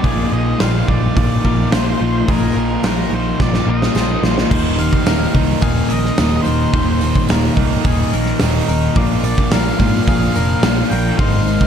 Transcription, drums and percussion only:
0.04 kick loud
0.04 open hi-hat medium
0.60 snare loud
0.60 open hi-hat medium
0.60 tambourine medium
0.88 kick medium
1.17 kick loud
1.17 open hi-hat medium
1.45 kick medium
1.72 snare loud
1.72 open hi-hat medium
1.72 tambourine medium
2.28 kick loud
2.28 open hi-hat medium
2.83 snare loud
2.83 open hi-hat medium
2.83 tambourine medium
3.40 kick loud
3.40 snare medium
3.54 snare medium
3.82 snare medium
3.95 snare medium
3.95 tambourine medium
4.24 snare medium
4.38 snare medium
4.51 kick loud
4.51 crash loud
4.78 open hi-hat medium
4.78 tambourine medium
4.93 kick medium
5.06 snare loud
5.06 open hi-hat medium
5.06 tambourine loud
5.35 kick medium
5.35 open hi-hat medium
5.62 kick loud
5.62 open hi-hat medium
5.62 tambourine medium
5.90 open hi-hat medium
5.90 tambourine medium
6.05 snare soft
6.18 snare loud
6.18 open hi-hat medium
6.18 tambourine loud
6.45 open hi-hat medium
6.45 tambourine medium
6.74 kick loud
6.74 open hi-hat medium
7.01 open hi-hat medium
7.01 tambourine medium
7.15 kick medium
7.28 snare loud
7.28 open hi-hat medium
7.28 tambourine loud
7.44 snare soft
7.57 kick medium
7.57 open hi-hat medium
7.84 kick loud
7.84 open hi-hat medium
7.84 tambourine medium
8.13 open hi-hat medium
8.13 tambourine medium
8.26 snare soft
8.39 snare loud
8.39 open hi-hat loud
8.39 tambourine loud
8.68 open hi-hat medium
8.68 tambourine medium
8.95 kick loud
8.95 open hi-hat medium
9.24 open hi-hat medium
9.24 tambourine medium
9.38 kick medium
9.52 snare loud
9.52 open hi-hat medium
9.52 tambourine medium
9.79 kick medium
9.79 open hi-hat medium
10.07 kick loud
10.07 open hi-hat medium
10.07 tambourine medium
10.35 open hi-hat medium
10.35 tambourine medium
10.63 snare loud
10.63 open hi-hat medium
10.63 tambourine medium
10.91 open hi-hat medium
10.91 tambourine medium
11.19 kick loud
11.19 open hi-hat medium
11.19 tambourine soft
11.47 open hi-hat medium
11.47 tambourine medium
11.61 kick medium

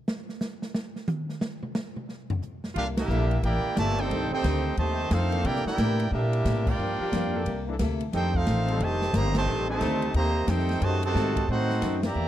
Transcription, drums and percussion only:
0.08 snare loud
0.29 snare soft
0.41 snare medium
0.41 hi-hat pedal medium
0.62 snare medium
0.75 snare loud
0.96 snare soft
1.08 hi-hat pedal medium
1.08 high tom loud
1.29 snare soft
1.41 snare loud
1.63 mid tom medium
1.75 snare loud
1.75 hi-hat pedal medium
1.96 mid tom medium
2.09 snare soft
2.30 floor tom loud
2.42 floor tom soft
2.42 hi-hat pedal medium
2.64 snare soft
2.76 kick soft
2.76 ride medium
2.97 snare loud
2.97 ride medium
3.10 hi-hat pedal medium
3.31 ride medium
3.43 kick soft
3.43 ride medium
3.77 kick soft
3.77 snare medium
3.77 hi-hat pedal medium
3.77 ride medium
3.98 ride medium
4.10 kick soft
4.10 ride medium
4.44 kick soft
4.44 snare medium
4.44 hi-hat pedal medium
4.44 ride medium
4.77 kick soft
4.77 ride medium
5.11 kick soft
5.11 snare medium
5.11 hi-hat pedal medium
5.11 ride medium
5.32 ride medium
5.44 kick soft
5.44 ride medium
5.56 snare soft
5.67 snare medium
5.78 kick soft
5.78 snare medium
5.78 hi-hat pedal soft
5.78 ride medium
6.00 ride medium
6.11 kick soft
6.33 ride medium
6.45 kick soft
6.45 snare medium
6.45 hi-hat pedal medium
6.45 ride medium
6.67 kick loud
6.67 crash medium
7.12 kick soft
7.12 snare medium
7.12 hi-hat pedal medium
7.12 ride medium
7.46 kick soft
7.46 ride medium
7.79 kick soft
7.79 snare medium
7.79 hi-hat pedal medium
7.79 ride medium
8.01 ride medium
8.13 kick soft
8.13 snare soft
8.13 ride medium
8.34 kick medium
8.47 snare medium
8.47 hi-hat pedal medium
8.47 ride medium
8.68 ride medium
8.80 kick soft
8.80 ride medium
9.02 snare medium
9.14 kick soft
9.14 snare medium
9.14 hi-hat pedal medium
9.14 ride medium
9.35 snare loud
9.35 ride medium
9.80 kick soft
9.80 snare medium
9.80 hi-hat pedal medium
9.80 ride medium
10.02 ride medium
10.14 kick soft
10.14 ride medium
10.48 kick soft
10.48 snare medium
10.48 hi-hat pedal medium
10.48 ride medium
10.59 snare soft
10.69 snare medium
10.69 ride medium
10.81 kick soft
10.81 ride medium
11.03 ride medium
11.15 kick soft
11.15 snare medium
11.15 hi-hat pedal medium
11.36 kick medium
11.36 ride medium
11.48 kick soft
11.70 snare soft
11.82 kick soft
11.82 snare medium
11.82 hi-hat pedal medium
11.82 ride loud
12.03 snare medium
12.03 ride medium

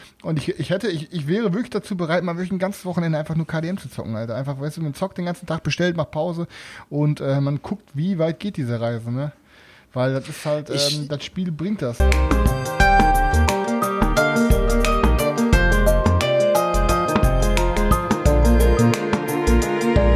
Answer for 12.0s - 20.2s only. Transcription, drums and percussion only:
12.12 finger snap loud
12.12 open hi-hat medium
12.12 shaker soft
12.31 finger snap soft
12.31 open hi-hat soft
12.31 percussion blips medium
12.31 shaker soft
12.46 kick loud
12.46 shaker medium
12.65 open hi-hat soft
12.65 shaker soft
12.80 kick loud
12.80 open hi-hat soft
12.80 shaker soft
13.00 open hi-hat soft
13.00 percussion blips medium
13.00 shaker soft
13.15 shaker medium
13.34 open hi-hat soft
13.34 shaker soft
13.49 finger snap medium
13.49 open hi-hat medium
13.49 shaker soft
13.68 open hi-hat soft
13.83 shaker medium
14.02 percussion blips medium
14.02 shaker soft
14.17 open hi-hat medium
14.17 shaker soft
14.36 open hi-hat soft
14.36 shaker soft
14.38 open hi-hat soft
14.40 open hi-hat soft
14.42 open hi-hat soft
14.46 open hi-hat soft
14.48 kick loud
14.48 open hi-hat soft
14.48 shaker medium
14.70 open hi-hat soft
14.70 shaker soft
14.80 shaker soft
14.85 finger snap loud
14.85 open hi-hat medium
14.85 shaker soft
14.91 shaker soft
15.04 percussion blips medium
15.04 shaker soft
15.19 shaker medium
15.38 open hi-hat soft
15.38 shaker soft
15.53 kick loud
15.53 open hi-hat medium
15.53 shaker soft
15.72 open hi-hat soft
15.72 shaker soft
15.87 shaker medium
16.06 open hi-hat soft
16.06 percussion blips medium
16.21 finger snap loud
16.21 open hi-hat medium
16.21 shaker soft
16.40 open hi-hat soft
16.56 shaker medium
16.74 open hi-hat soft
16.74 shaker soft
16.89 kick medium
16.89 open hi-hat medium
16.89 shaker soft
17.08 open hi-hat soft
17.08 shaker soft
17.16 percussion blips medium
17.23 kick loud
17.23 shaker medium
17.42 open hi-hat soft
17.42 shaker soft
17.57 finger snap loud
17.57 open hi-hat medium
17.57 shaker soft
17.77 finger snap soft
17.77 open hi-hat soft
17.77 shaker soft
17.91 kick loud
17.91 shaker medium
18.11 open hi-hat soft
18.11 percussion blips medium
18.11 shaker soft
18.26 kick loud
18.26 open hi-hat medium
18.26 shaker soft
18.45 open hi-hat soft
18.45 shaker soft
18.60 shaker medium
18.79 open hi-hat soft
18.79 shaker soft
18.94 finger snap loud
18.94 open hi-hat medium
18.94 shaker soft
19.13 open hi-hat soft
19.13 percussion blips medium
19.28 shaker medium
19.47 open hi-hat soft
19.47 shaker soft
19.62 open hi-hat medium
19.62 shaker soft
19.81 open hi-hat soft
19.81 shaker soft
19.96 kick loud

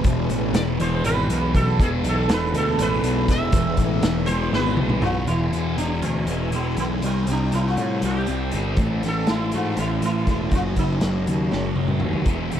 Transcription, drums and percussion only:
0.04 kick loud
0.04 closed hi-hat medium
0.30 closed hi-hat medium
0.54 snare loud
0.54 closed hi-hat medium
0.80 closed hi-hat medium
1.04 closed hi-hat medium
1.30 closed hi-hat medium
1.55 kick medium
1.55 closed hi-hat medium
1.80 kick loud
1.80 closed hi-hat medium
2.04 closed hi-hat medium
2.29 snare loud
2.29 closed hi-hat loud
2.54 closed hi-hat medium
2.79 closed hi-hat loud
3.04 closed hi-hat medium
3.28 kick medium
3.28 snare soft
3.28 closed hi-hat medium
3.52 kick loud
3.52 closed hi-hat loud
3.77 kick medium
3.77 closed hi-hat medium
4.03 snare loud
4.03 closed hi-hat medium
4.27 closed hi-hat medium
4.53 snare medium
4.77 high tom medium
4.89 mid tom medium
5.02 mid tom loud
5.27 closed hi-hat medium
5.53 closed hi-hat soft
5.78 closed hi-hat medium
6.02 closed hi-hat medium
6.27 closed hi-hat medium
6.52 closed hi-hat medium
6.77 closed hi-hat medium
7.02 closed hi-hat medium
7.27 closed hi-hat medium
7.52 closed hi-hat medium
7.77 closed hi-hat medium
8.02 closed hi-hat medium
8.27 closed hi-hat soft
8.51 closed hi-hat medium
8.76 kick medium
8.76 closed hi-hat medium
9.03 snare soft
9.03 closed hi-hat medium
9.27 snare loud
9.27 closed hi-hat medium
9.52 closed hi-hat medium
9.77 closed hi-hat medium
10.02 closed hi-hat medium
10.27 kick medium
10.27 snare soft
10.27 closed hi-hat medium
10.51 kick medium
10.51 closed hi-hat medium
10.76 kick medium
10.76 closed hi-hat medium
11.01 snare medium
11.01 closed hi-hat medium
11.27 closed hi-hat medium
11.52 snare soft
11.76 high tom medium
11.88 mid tom medium
12.00 mid tom medium
12.13 floor tom medium
12.25 kick medium
12.25 closed hi-hat medium
12.51 closed hi-hat medium

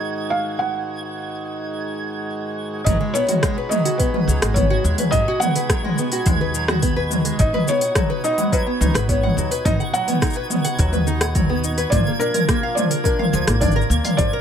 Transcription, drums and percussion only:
2.86 kick loud
2.86 mid tom medium
2.86 open hi-hat soft
2.86 shaker soft
3.15 shaker medium
3.29 mid tom medium
3.29 open hi-hat medium
3.29 shaker soft
3.43 kick loud
3.43 cross-stick medium
3.43 open hi-hat soft
3.43 shaker soft
3.71 mid tom medium
3.71 shaker medium
3.85 open hi-hat medium
3.85 shaker soft
4.00 kick medium
4.00 open hi-hat soft
4.00 shaker soft
4.14 mid tom medium
4.29 shaker medium
4.42 cross-stick medium
4.42 open hi-hat medium
4.42 shaker soft
4.56 kick loud
4.56 mid tom medium
4.56 open hi-hat soft
4.56 shaker soft
4.85 shaker medium
4.98 mid tom medium
4.98 open hi-hat medium
4.98 shaker soft
5.12 kick loud
5.12 open hi-hat soft
5.12 shaker soft
5.41 mid tom medium
5.41 shaker medium
5.56 open hi-hat medium
5.56 shaker soft
5.70 kick loud
5.70 cross-stick medium
5.70 open hi-hat soft
5.70 shaker soft
5.84 mid tom medium
5.98 shaker medium
6.12 open hi-hat medium
6.12 shaker soft
6.26 kick loud
6.26 mid tom medium
6.26 open hi-hat soft
6.26 shaker soft
6.55 shaker medium
6.68 cross-stick medium
6.68 mid tom medium
6.68 shaker soft
6.82 kick loud
6.82 open hi-hat medium
6.82 shaker soft
7.11 mid tom medium
7.11 shaker medium
7.25 open hi-hat medium
7.25 shaker soft
7.39 kick loud
7.39 open hi-hat soft
7.39 shaker soft
7.53 mid tom medium
7.68 shaker medium
7.81 open hi-hat medium
7.81 shaker soft
7.95 kick loud
7.95 cross-stick medium
7.95 mid tom medium
7.95 open hi-hat soft
7.95 shaker soft
8.24 shaker medium
8.38 mid tom medium
8.38 open hi-hat medium
8.38 shaker soft
8.40 mid tom medium
8.43 mid tom medium
8.46 mid tom soft
8.48 mid tom soft
8.50 kick loud
8.50 mid tom soft
8.50 open hi-hat soft
8.50 shaker soft
8.81 mid tom medium
8.81 shaker medium
8.95 cross-stick medium
8.95 open hi-hat medium
9.09 kick loud
9.09 open hi-hat soft
9.09 shaker soft
9.23 mid tom medium
9.38 shaker medium
9.52 open hi-hat medium
9.52 shaker soft
9.65 kick loud
9.65 mid tom medium
9.65 open hi-hat soft
9.65 shaker soft
9.80 shaker soft
9.94 shaker medium
10.08 mid tom medium
10.08 open hi-hat soft
10.08 shaker soft
10.22 kick loud
10.22 cross-stick medium
10.22 open hi-hat soft
10.22 shaker soft
10.26 shaker soft
10.30 shaker soft
10.33 shaker soft
10.50 mid tom medium
10.50 shaker medium
10.65 open hi-hat medium
10.65 shaker soft
10.79 kick loud
10.79 open hi-hat soft
10.79 shaker soft
10.92 mid tom medium
10.92 shaker soft
11.07 shaker medium
11.21 cross-stick medium
11.21 open hi-hat medium
11.35 kick loud
11.35 mid tom medium
11.35 open hi-hat soft
11.35 shaker soft
11.64 shaker medium
11.78 open hi-hat medium
11.78 shaker soft
11.92 kick loud
11.92 mid tom medium
11.92 open hi-hat soft
11.92 shaker soft
12.21 shaker medium
12.34 mid tom medium
12.34 open hi-hat medium
12.34 shaker soft
12.49 kick loud
12.49 cross-stick medium
12.49 open hi-hat soft
12.49 shaker soft
12.77 mid tom medium
12.77 shaker medium
12.91 open hi-hat medium
12.91 shaker soft
13.05 kick loud
13.05 open hi-hat soft
13.05 shaker soft
13.19 mid tom medium
13.33 shaker medium
13.47 cross-stick medium
13.47 open hi-hat medium
13.47 shaker soft
13.61 kick loud
13.61 mid tom medium
13.61 open hi-hat soft
13.61 shaker soft
13.72 shaker soft
13.81 shaker soft
13.91 shaker medium
14.05 mid tom medium
14.05 open hi-hat medium
14.05 shaker soft
14.19 kick loud
14.19 open hi-hat soft
14.19 shaker soft

